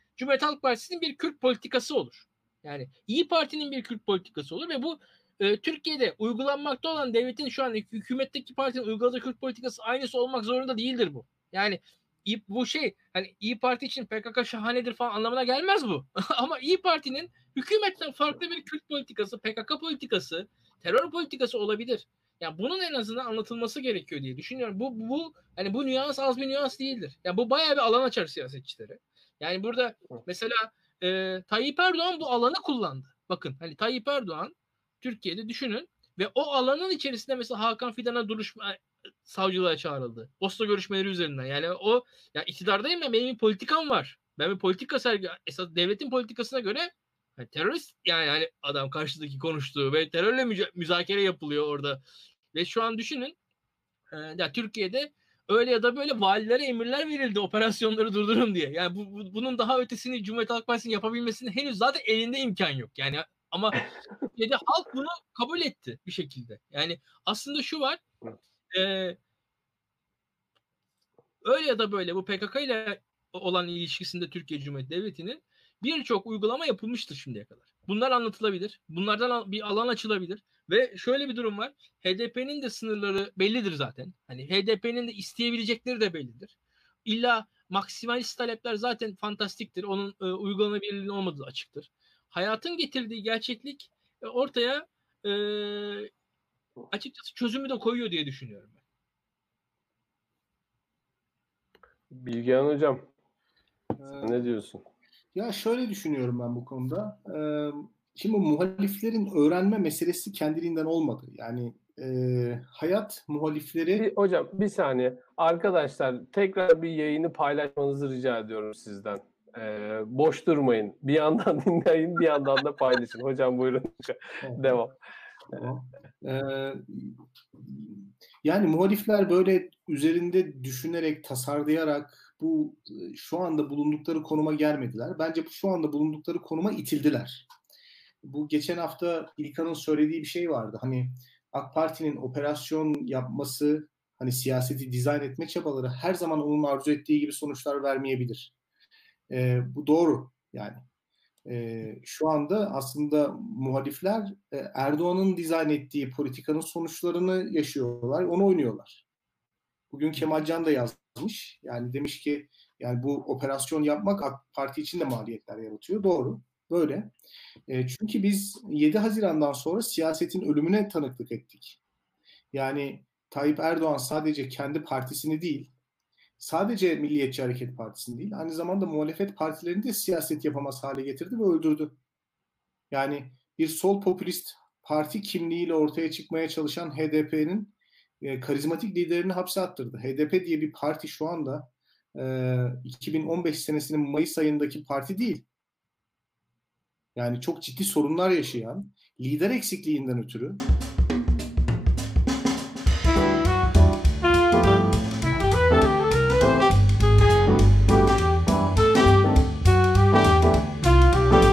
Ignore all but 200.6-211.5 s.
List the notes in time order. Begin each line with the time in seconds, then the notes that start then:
200.69 kick
200.80 snare, hi-hat pedal
200.98 kick
201.10 high tom
201.28 kick
201.39 hi-hat pedal, high tom
201.57 kick
201.68 floor tom
201.86 kick
201.97 snare, hi-hat pedal
202.16 kick
202.27 snare
202.45 snare
202.57 snare, hi-hat pedal
202.75 snare
202.86 E2, kick, crash
203.04 E4, kick, crash
203.15 D2 G3 D4 E4 F#4 B4, hi-hat pedal
203.45 F#2 F#4, kick, ride
203.63 kick
203.74 E2 G3 D4 E4 F#4 D5, hi-hat pedal, ride
203.93 ride
204.04 D2, kick, ride
204.23 F4
204.33 F2, kick, hi-hat pedal, ride
204.52 F3 A3 B3 E4 G4, ride
204.63 G2 G4, kick, ride
204.93 A2, kick, hi-hat pedal, ride
205.03 snare
205.11 snare, ride
205.22 C2 E4, kick, ride
205.32 A1
205.40 G1 G4, ride
205.51 E2 B4, kick, hi-hat pedal, ride
205.70 E3 A3 C4 D4 G4 A4
205.81 D2 G4, kick, ride
205.86 G4
206.00 A4
206.10 C2 A#4, kick, hi-hat pedal, ride
206.16 A#4
206.30 B4, snare, ride
206.41 A1 E3 A3 B3 C4 G4 C5, kick, ride
206.45 C5
206.59 G4, muted upright bass stroke
206.70 G1, kick, hi-hat pedal, ride
206.89 ride
207.00 G#1 G#4, kick, ride
207.18 G#4, kick, crash
207.29 F#1, hi-hat pedal
207.47 D3 G3 A3 B3 F#4
207.59 G1, kick, ride
207.88 A1 D3 G3 A3 B3 F#4 G4, kick, hi-hat pedal, ride
207.92 G4
208.07 G4, snare, ride
208.18 E2, kick, ride
208.47 F#2 E3 G3 B3 D4 E4, kick, hi-hat pedal, ride
208.76 A2 A4, kick, snare, ride
208.95 E3 A3 B3 C4 G4, snare, ride
209.05 G2, hi-hat pedal
209.24 D#3 A3 C4 D4 A4
209.35 D2, kick, ride
209.65 F#2 F#4, kick, hi-hat pedal, ride
209.84 ride
209.94 G2 G4, kick, ride
210.12 E3 A3 B3 D4 G4
210.24 E2, kick, hi-hat pedal, ride
210.42 E3 A3 B3 D4 G4, ride
210.53 D2, kick, ride
210.83 C2 F4, kick, hi-hat pedal, ride
211.01 ride
211.12 B1 G4, kick, ride
211.30 F3 A3 B3 D4 G4 A4, snare
211.42 A1, kick, hi-hat pedal, ride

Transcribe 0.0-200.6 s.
Cumhuriyet Halk Partisi'nin bir Kürt politikası olur. Yani İyi Parti'nin bir Kürt politikası olur ve bu e, Türkiye'de uygulanmakta olan devletin şu an hükümetteki partinin uyguladığı Kürt politikası aynısı olmak zorunda değildir bu. Yani bu şey hani İyi Parti için PKK şahanedir falan anlamına gelmez bu. Ama İyi Parti'nin hükümetten farklı bir Kürt politikası, PKK politikası, terör politikası olabilir. Yani bunun en azından anlatılması gerekiyor diye düşünüyorum. Bu bu hani bu nüans az bir nüans değildir. Yani bu bayağı bir alan açar siyasetçilere. Yani burada mesela e, Tayyip Erdoğan bu alanı kullandı. Bakın hani Tayyip Erdoğan Türkiye'de düşünün ve o alanın içerisinde mesela Hakan Fidan'a duruşma savcılığa çağrıldı. Oslo görüşmeleri üzerinden. Yani o ya iktidardayım ben benim bir politikam var. Ben bir politika sergi esas devletin politikasına göre yani terörist yani, yani adam karşıdaki konuştuğu ve terörle müca- müzakere yapılıyor orada. Ve şu an düşünün e, ya Türkiye'de öyle ya da böyle valilere emirler verildi operasyonları durdurun diye. Yani bu, bu, bunun daha ötesini Cumhuriyet Halk Partisi'nin yapabilmesinin henüz zaten elinde imkan yok. Yani ama Türkiye'de halk bunu kabul etti bir şekilde. Yani aslında şu var e, öyle ya da böyle bu PKK ile olan ilişkisinde Türkiye Cumhuriyeti Devleti'nin birçok uygulama yapılmıştır şimdiye kadar. Bunlar anlatılabilir. Bunlardan bir alan açılabilir. Ve şöyle bir durum var. HDP'nin de sınırları bellidir zaten. Hani HDP'nin de isteyebilecekleri de bellidir. İlla maksimalist talepler zaten fantastiktir. Onun e, uygulanabilirliğinin olmadığı açıktır. Hayatın getirdiği gerçeklik e, ortaya e, açıkçası çözümü de koyuyor diye düşünüyorum ben. Bilgehan Hocam sen ne diyorsun? Ya şöyle düşünüyorum ben bu konuda. Ee, şimdi muhaliflerin öğrenme meselesi kendiliğinden olmadı. Yani e, hayat muhalifleri... Bir, hocam bir saniye. Arkadaşlar tekrar bir yayını paylaşmanızı rica ediyorum sizden. Ee, boş durmayın. Bir yandan dinleyin bir yandan da paylaşın. Hocam buyurun. Devam. Ee, yani muhalifler böyle üzerinde düşünerek, tasarlayarak bu şu anda bulundukları konuma gelmediler. Bence şu anda bulundukları konuma itildiler. Bu geçen hafta İlkan'ın söylediği bir şey vardı. Hani AK Parti'nin operasyon yapması, hani siyaseti dizayn etme çabaları her zaman onun arzu ettiği gibi sonuçlar vermeyebilir. Ee, bu doğru yani e, şu anda aslında muhalifler e, Erdoğan'ın dizayn ettiği politikanın sonuçlarını yaşıyorlar, onu oynuyorlar. Bugün Kemal Can da yazmış. Yani demiş ki yani bu operasyon yapmak AK Parti için de maliyetler yaratıyor. Doğru. Böyle. E, çünkü biz 7 Haziran'dan sonra siyasetin ölümüne tanıklık ettik. Yani Tayyip Erdoğan sadece kendi partisini değil, sadece Milliyetçi Hareket Partisi'ni değil, aynı zamanda muhalefet partilerini de siyaset yapamaz hale getirdi ve öldürdü. Yani bir sol popülist parti kimliğiyle ortaya çıkmaya çalışan HDP'nin e, karizmatik liderini hapse attırdı. HDP diye bir parti şu anda e, 2015 senesinin Mayıs ayındaki parti değil. Yani çok ciddi sorunlar yaşayan, lider eksikliğinden ötürü.